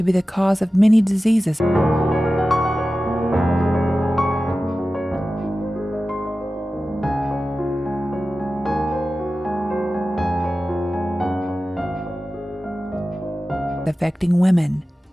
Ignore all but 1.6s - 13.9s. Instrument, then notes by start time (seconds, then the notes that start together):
grand piano
Already playing: F1 F2 F3 G#3 F4 G#4 C#5 F5 C#6
1.62 G#3
1.74 D#1 D#2
1.88 A#3
1.99 F#4
2.12 C#5
2.25 A#4
2.38 F#5
2.51 C#6
2.65 F#5
2.78 C#5
2.92 F#4
3.06 A#2
3.20 A#3
3.33 F1 F2
3.48 G#3
3.60 G#4
3.74 C#5
3.88 G#4
4.02 G#5
4.18 C#6
4.31 G#5
4.47 F#2
4.62 A3
4.78 F#4
4.95 C#5
5.11 G#1
5.28 G#3
5.43 D#4
5.60 C5
5.76 G#4
5.93 D#5
6.09 C6
6.25 D#5
6.41 C5
6.56 D#4
6.72 D#2
6.87 G#3
7.03 C#2 G#5
7.31 C#5
7.58 F4
7.85 G#3 G#5
8.13 F#3 C#5
8.40 G#3 G#5
8.65 D#2 G#5
8.92 C5
9.19 F#4
9.45 G#3 G#5
9.70 F#3 C5
9.94 G#3 G#5
10.17 F2 G#5
10.44 C#5
10.68 F4
10.93 G#3 G#5
11.20 F#2 F#5
11.48 C#5
11.77 G#1 F5
12.07 C#5
12.34 G#4
12.64 G#3 F5
12.92 G#1 D#5
13.22 D#4 C5
13.50 C#2 F5
13.78 C#5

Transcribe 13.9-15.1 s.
affecting women,